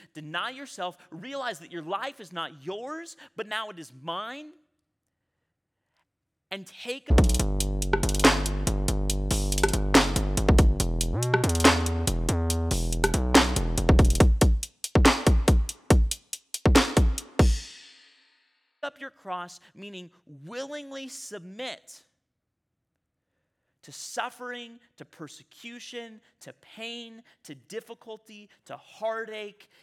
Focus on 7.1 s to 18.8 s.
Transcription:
Already playing: B1
7.18 kick, closed hi-hat
7.24 closed hi-hat
7.29 closed hi-hat
7.34 closed hi-hat
7.39 G1, closed hi-hat
7.60 closed hi-hat
7.82 F#1, closed hi-hat
7.93 cross-stick
8.03 G1, closed hi-hat
8.09 closed hi-hat
8.15 closed hi-hat
8.19 closed hi-hat
8.25 snare, clap, closed hi-hat
8.46 closed hi-hat
8.67 G1, closed hi-hat
8.88 G1, closed hi-hat
9.10 closed hi-hat
9.31 G1, open hi-hat
9.52 closed hi-hat
9.58 closed hi-hat
9.63 cross-stick, closed hi-hat
9.69 closed hi-hat
9.73 G1, closed hi-hat
9.95 F#1, snare, clap, closed hi-hat
10.16 G1, closed hi-hat
10.37 G1, closed hi-hat
10.49 kick
10.58 kick, closed hi-hat
10.80 E1, closed hi-hat
11.01 closed hi-hat
11.12 B2
11.23 closed hi-hat
11.34 cross-stick
11.44 E2, closed hi-hat
11.49 closed hi-hat
11.55 closed hi-hat
11.60 closed hi-hat
11.65 snare, clap, closed hi-hat
11.86 closed hi-hat
12.07 E1, closed hi-hat
12.29 E2, closed hi-hat
12.50 closed hi-hat
12.71 E1, open hi-hat
12.92 closed hi-hat
13.04 cross-stick, closed hi-hat
13.14 B1, closed hi-hat
13.35 snare, clap, closed hi-hat
13.56 E1, closed hi-hat
13.78 E1, closed hi-hat
13.89 kick
13.99 kick, closed hi-hat
14.05 closed hi-hat
14.10 closed hi-hat
14.15 closed hi-hat
14.20 kick, closed hi-hat
14.41 kick, closed hi-hat
14.63 closed hi-hat
14.84 closed hi-hat
14.95 kick
15.05 snare, clap, closed hi-hat
15.27 kick, closed hi-hat
15.48 kick, closed hi-hat
15.69 closed hi-hat
15.90 kick, closed hi-hat
16.11 closed hi-hat
16.33 closed hi-hat
16.54 closed hi-hat
16.66 kick
16.76 snare, clap, closed hi-hat
16.97 kick, closed hi-hat
17.18 closed hi-hat
17.39 kick, crash

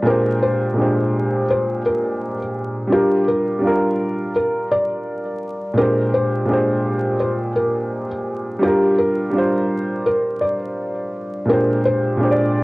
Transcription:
0.02 A#2 G#3 D4
0.07 G4 A#4 C5
0.42 C5
0.74 A#2 G#3
0.78 D4 G4 C5
1.50 C5
1.86 A#4
2.87 G3 D4
2.93 F4 G4 A#4
3.28 A#4
3.59 G3 D4
3.65 F4 A#4
4.36 A#4
4.71 D5
5.73 A#2 G#3 D4
5.77 G4 A#4 C5
6.14 C5
6.45 A#2 G#3 D4
6.51 G4 C5
7.20 C5
7.56 A#4
8.59 G3 D4 G4
8.64 F4 A#4
8.99 A#4
9.30 G3 D4
9.35 F4 C5
10.06 A#4
10.41 D5
11.45 A#2 G#3 D4
11.49 G4 A#4 C5
11.85 C5
12.17 A#2 G#3 D4
12.23 G4 C5
12.31 D5

